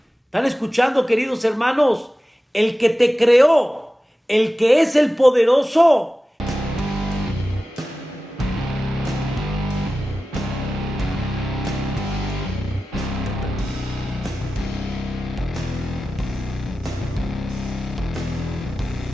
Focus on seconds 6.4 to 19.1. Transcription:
Already playing: fingered electric bass C1, distorted electric guitar C2 G2 C3
6.46 snare, crash
6.78 fingered electric bass G1, distorted electric guitar G2 D3 G3, kick, crash
7.11 crash
7.26 fingered electric bass B0, distorted electric guitar B1 F#2
7.76 snare, crash
8.40 fingered electric bass B0, distorted electric guitar B1 F#2, kick, crash
8.56 fingered electric bass C1, distorted electric guitar C2 G2 C3
9.05 snare, crash
9.37 fingered electric bass G1, distorted electric guitar G2 D3 G3, kick
9.70 crash
9.86 fingered electric bass B0, distorted electric guitar B1 F#2
10.34 fingered electric bass C1, distorted electric guitar C2 G2 C3, snare, crash
10.99 fingered electric bass B0, distorted electric guitar B1 F#2, kick, crash
11.16 fingered electric bass C1, distorted electric guitar C2 G2 C3
11.65 snare, crash
11.97 fingered electric bass G1, distorted electric guitar G2 D3 G3, kick, crash
12.30 crash
12.46 fingered electric bass B0, distorted electric guitar B1 F#2
12.94 fingered electric bass C1, distorted electric guitar C2 G2 C3, snare
13.26 mid tom
13.43 floor tom
13.59 fingered electric bass B0, distorted electric guitar B1 F#2 B2, kick, crash
14.08 fingered electric bass B0, distorted electric guitar B1 F#2
14.23 snare, open hi-hat
14.40 fingered electric bass B0, distorted electric guitar B1 F#2
14.56 fingered electric bass C1, distorted electric guitar C2 G2 C3, kick, snare, crash
15.37 fingered electric bass E1, distorted electric guitar E2 B2 E3, kick
15.54 snare, open hi-hat
15.72 snare
16.03 fingered electric bass B0, distorted electric guitar B1 F#2
16.19 fingered electric bass B0, distorted electric guitar B1 F#2 B2, kick, open hi-hat
16.68 fingered electric bass B0, distorted electric guitar B1 F#2
16.83 snare, open hi-hat
17.01 fingered electric bass B0, distorted electric guitar B1 F#2
17.16 fingered electric bass C1, distorted electric guitar C2 G2 C3, kick
17.49 open hi-hat
17.98 fingered electric bass E1, distorted electric guitar E2 B2 E3, kick
18.14 snare, open hi-hat
18.33 snare
18.63 fingered electric bass B0, distorted electric guitar B1 F#2
18.79 fingered electric bass B0, distorted electric guitar B1 F#2 B2, kick, open hi-hat

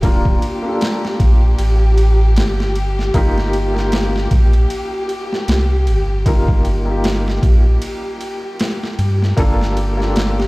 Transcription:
Already playing: sub bass D1, string section G4
0.02 upright piano A#3 D4 F4 A#4, kick, ride
0.25 kick
0.42 ride
0.62 upright piano A#3 D4 F4
0.68 upright piano A4
0.81 snare, ride
1.05 snare
1.20 sub bass A#1, kick, ride
1.58 sub bass A1, ride
1.98 ride
2.36 sub bass G1, snare, ride
2.60 snare
2.75 ride
2.99 snare
3.14 sub bass G1, upright piano A#3 D#4 F4 G4, kick, ride
3.38 snare
3.53 ride
3.74 upright piano A#3 D#4 F4, snare
3.79 upright piano G4
3.92 snare, ride
4.16 snare
4.31 sub bass A#1, kick, ride
4.53 ride
4.70 ride
5.09 ride
5.33 snare
5.48 sub bass C2, snare, ride
5.87 sub bass G1, ride
6.26 upright piano A#3 D#4 F4 A#4, kick, ride
6.48 kick
6.65 ride
6.85 upright piano A#3 D#4 F4
6.91 upright piano G4
7.04 snare, ride
7.28 snare
7.43 sub bass A#1, kick, ride
7.82 ride
8.21 ride
8.59 snare, ride
8.83 snare
8.99 sub bass G2, ride
9.22 snare
9.37 sub bass G1, upright piano A#3 D4 F4 A4, string section G4, kick, ride
9.61 snare
9.77 ride
9.97 upright piano A#3 D4 F4, snare
10.03 upright piano A4
10.16 snare, ride
10.40 snare

